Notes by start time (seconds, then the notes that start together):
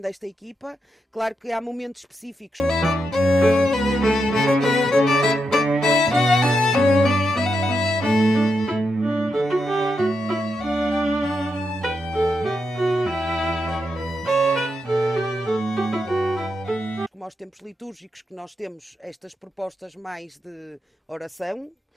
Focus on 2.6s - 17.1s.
Already playing: E2 C#5
2.69 E4 E5
2.82 E3 D4 D5
3.12 F#2 C#4 C#5
3.41 A3
3.72 C#2 B3 B4
4.02 A3 A4
4.32 C#3 A3 A4
4.47 C#4 C#5
4.62 A3 B3 B4
4.91 C#3 A3 C#4 C#5
5.07 D4 D5
5.22 A3 E4 E5
5.51 D3 A3 D4 D5
5.82 A3 E4 E5
6.12 B2 D4 F#4 F#5
6.42 D4 A4 A5
6.73 G2 B3 C#4 C#5
7.04 B3 D4 D5
7.35 G2 B3 E4 E5
7.46 F#5
7.53 E5
7.62 F#5
7.69 B3 E5
8.02 A2 A3 D4 A4
8.35 D4
8.68 A2 E4
9.01 D4
9.33 D3 A4 F#5
9.50 F#4
9.67 G4
9.98 A2 F#4 C#5 E5
10.29 E4
10.60 D2 D4 D5 F#5
10.91 G5
11.22 F#2 F#5 A5
11.53 A5
11.83 E2 B4 G5
12.14 A4
12.45 B2 G4 D#5 F#5
12.76 F#4
13.06 E2 E4 E5 G5
13.66 C#5 G5
13.95 B4 B5
14.25 C#3 C#5 E5 A5
14.56 B4
14.86 B2 A4 D5 G5
15.16 G4
15.46 A2 A4 C#5 F#5
15.77 G4
15.93 E4
16.07 G2 F#4 B4 G5
16.37 E4
16.68 A2 A4 E5 F#5
16.98 G4